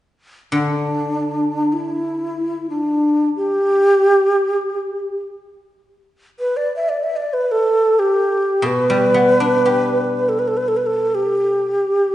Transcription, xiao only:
0.53 D4
1.73 E4
2.70 D4
3.36 G4
6.40 B4
6.57 D5
6.76 E5
6.89 D5
7.04 E5
7.16 D5
7.33 B4
7.51 A4
7.99 G4
8.66 B4
10.29 A4
10.39 B4
10.48 A4
10.57 B4
10.68 A4
10.77 B4
10.86 A4
11.15 G4

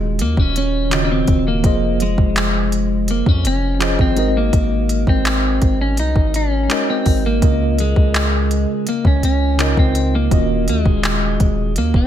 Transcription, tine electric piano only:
Already playing: D#3 C#4 F4 F#4 D#5
0.90 C#3 D#3 F4 F#4
0.94 D#5
1.62 F3 F4 G#4 C5
1.66 D#5
3.79 F3 F4 G#4 C5
3.83 D#5
4.15 G#3 D#4 F#4 A#4
4.19 D#5
6.68 G#3 D#4 F#4 A#4 D#5
7.40 C#3 C#4 F4 A#4
7.45 D#5
9.57 C#3 D#4 F4 A#4
9.61 D#5
10.30 D#3 C#4 F4 F#4
10.34 D#5

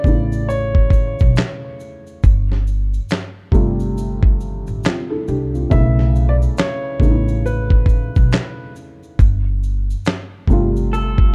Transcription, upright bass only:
0.04 A1
1.21 B1
2.24 G1
3.52 G1
4.68 A1
5.28 C2
5.72 B1
7.00 A1
8.17 B1
9.19 G1
10.48 G1

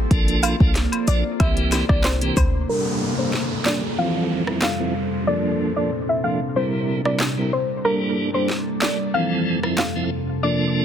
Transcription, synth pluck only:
0.43 F5
1.08 D5
1.40 E5
1.89 D5
2.04 C5
2.37 C5
2.69 A#4
3.19 C5
3.66 D5
3.98 F5
4.63 F5
5.27 D5
5.76 D5
6.09 E5
6.24 F5
6.56 C5
7.05 D5
7.53 C5
7.85 A#4
8.34 C5
8.82 D5
9.14 F5
9.79 F5
10.43 D5

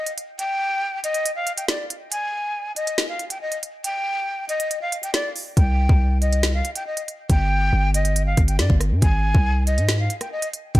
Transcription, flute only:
Already playing: D#5
0.39 G5
1.04 D#5
1.36 F5
1.57 G5
1.69 D5
2.11 G#5
2.76 D#5
3.09 F5
3.30 G5
3.41 D#5
3.85 G5
4.49 D#5
4.82 F5
5.03 G5
5.14 D5
5.57 G5
6.21 D#5
6.54 F5
6.76 G5
6.87 D#5
7.30 G5
7.95 D#5
8.26 F5
8.48 G5
8.59 D5
9.02 G#5
9.67 D#5
9.99 F5
10.21 G5
10.32 D#5
10.75 G5

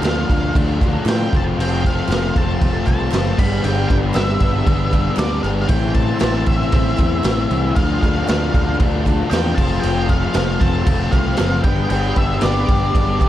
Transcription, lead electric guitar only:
0.08 F5
1.09 G5
1.36 A5
1.62 G5
1.87 F5
2.11 F5
2.37 A5
2.87 A5
3.39 B5
3.65 G5
3.89 G5
4.15 E5
5.19 D5
5.43 F5
5.62 F5
5.69 G5
5.95 A5
6.47 E5
7.76 F5
8.01 F5
8.29 F5
9.30 G5
9.55 A5
9.80 G5
10.10 F5
10.37 F5
10.60 A5
11.12 F5
11.64 G5
11.90 G5
12.17 E5
12.43 D5

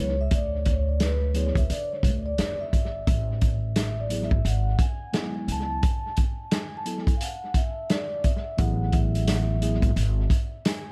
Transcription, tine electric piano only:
Already playing: F#3 B3 E4 B4
1.34 F#3 B3 E4 G#4
4.10 F#3 B3 E4 G#4
5.13 F#3 G#3 B3 E4
6.85 F#3 B3 E4 A4
8.58 F#3 B3 E4 G#4
9.61 F#3 B3 E4 G#4

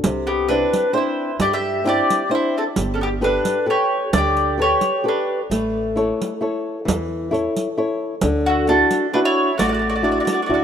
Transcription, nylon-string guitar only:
0.04 C3
0.49 C4 D4 E4
0.93 C4 D4 E4
1.40 G3
1.84 C4 D4 E4
2.29 C4 D4 E4
2.76 G3
3.21 G4 A4 B4
3.66 G4 A4 B4
4.13 D3
4.58 G4 A4 B4
5.04 G4 A4 B4
5.51 A3
5.96 E4 A4 C#5
6.41 E4 A4 C#5
6.85 E3
7.31 E4 A4 C#5
7.78 E4 A4 C#5
8.23 D3
8.68 D4 E4 F#4
9.14 D4 E4 F#4
9.59 A3
10.02 D4 E4 F#4
10.49 D4 E4 F#4

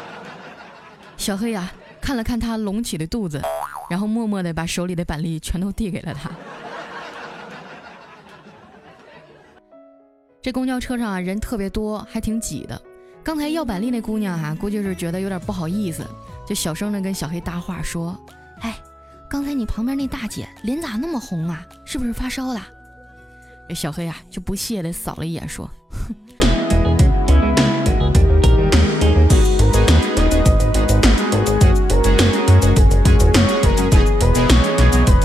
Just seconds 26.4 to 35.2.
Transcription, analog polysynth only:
29.30 B3 D#4 F#4 G#4
29.73 B3 D#4 F#4 G#4
30.31 B3 D#4 F#4 G#4
30.75 B3 D#4 F#4 G#4
31.18 B3 D#4 F#4 G#4
31.61 G#3 C#4 F#4 G#4
32.05 G#3 C#4 F#4 G#4
32.62 G#3 C#4 F#4 G#4
33.06 G#3 C#4 F#4 G#4
33.49 G#3 C#4 F#4 G#4
33.92 B3 D#4 E4 G#4
34.35 B3 D#4 E4 G#4
34.93 B3 D#4 E4 G#4

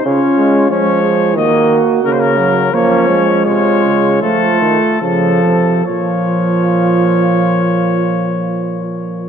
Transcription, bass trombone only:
0.06 C#3
0.38 G#3
0.70 F3
1.36 D#3
2.04 C#3
2.74 F3
3.46 C3
3.83 C#3
4.22 F3
4.61 D#3
5.02 C#3
5.44 C3
5.87 A#2

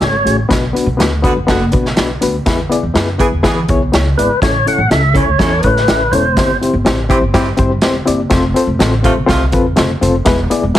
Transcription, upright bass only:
0.01 G#1
0.25 A1
0.50 B1
0.86 B1
0.99 D2
1.36 F#2
1.48 F#1
1.74 B2
1.98 B1
2.23 D2
2.46 E2
2.83 E2
2.95 F#2
3.32 E2
3.44 E3
3.69 B1
3.94 C#2
4.18 G#1
4.42 A1
4.78 A1
4.90 C#2
5.26 D2
5.39 E2
5.63 A2
5.87 A1
6.11 E1
6.36 G1
6.73 G1
6.85 A1
7.21 G1
7.34 G2
7.59 G2
7.82 E1
8.07 F#1
8.31 F1
8.67 F1
8.79 A1
9.17 B1
9.29 C2
9.53 F2
9.78 F1
10.02 F1
10.26 E1
10.63 E1

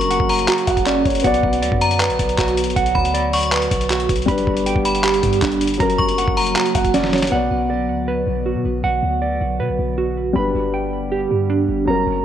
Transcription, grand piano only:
Already playing: F#3 C#4 A#4
0.67 F#5
0.86 D5
1.05 C#5
1.22 B3 F#4
1.27 D5
4.26 G3 D4
4.31 B4
5.78 F#3 C#4
5.82 A#4
6.75 F#5
6.94 D5
7.13 C#5
7.30 B3 F#4
7.34 D5
10.33 G3 D4
10.38 B4
11.85 F#3 C#4
11.90 A#4

